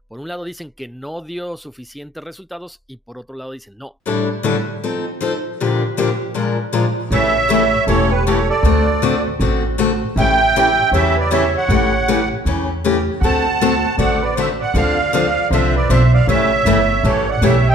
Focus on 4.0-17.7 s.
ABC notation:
X:1
M:4/4
L:1/16
Q:"Swing" 1/4=157
K:Amix
V:1 name="Accordion"
z16 | z16 | e8 c2 B2 c2 d2- | d6 z8 z2 |
g8 e2 d2 e2 f2- | f6 z8 z2 | a8 f2 d2 e2 f2 | =f8 e2 d2 e2 f2 |
e8 c2 f2 e2 g2 |]
V:2 name="Soprano saxophone"
z16 | z16 | c8 A2 G2 A2 A2- | A6 z8 z2 |
e8 c2 B2 c2 c2- | c6 z8 z2 | f8 d2 B2 =c2 d2 | d8 =c2 B2 c2 d2 |
c8 A2 d2 c2 e2 |]
V:3 name="Steel-string acoustic guitar"
[A,,D,G,DEA]2 z2 [A,,D,G,DEA] z3 [=F,=C_EA]2 z2 [F,CEA] z3 | [_B,,D,=F,_B,DG]2 z2 [B,,D,F,B,DG] z3 [B,,F,_A,D=F_B]2 z2 [B,,F,A,DFB] z3 | [C,E,A,CG]2 z2 [C,E,A,CG] z3 [C,E,A,CG]2 z2 [C,E,A,CG] z3 | [D,A,=CFA]2 z2 [D,A,CFA] z3 [D,A,CFA]2 z2 [D,A,CFA] z3 |
[C,E,A,CG]2 z2 [C,E,A,CG] z3 [C,E,A,CG]2 z2 [C,E,A,CG] z3 | [C,E,A,CG]2 z2 [C,E,A,CG] z3 [C,E,A,CG]2 z2 [C,E,A,CG] z3 | [D,A,=CFA]2 z2 [D,A,CFA] z3 [D,A,CFA]2 z2 [D,A,CFA] z3 | [D,=F,=CDA]2 z2 [D,F,CDA] z3 [D,F,CDA]2 z2 [D,F,CDA] z3 |
[C,E,A,CG]2 z2 [C,E,A,CG] z3 [C,E,A,CG]2 z2 [C,E,A,CG] z3 |]
V:4 name="Upright bass" clef=bass
z16 | z16 | A,,,8 E,,,8 | D,,8 A,,,8 |
A,,,8 E,,8 | A,,,8 E,,8 | D,,8 A,,,8 | D,,8 =C,,4 B,,,4 |
A,,,4 G,,,4 A,,,4 B,,,4 |]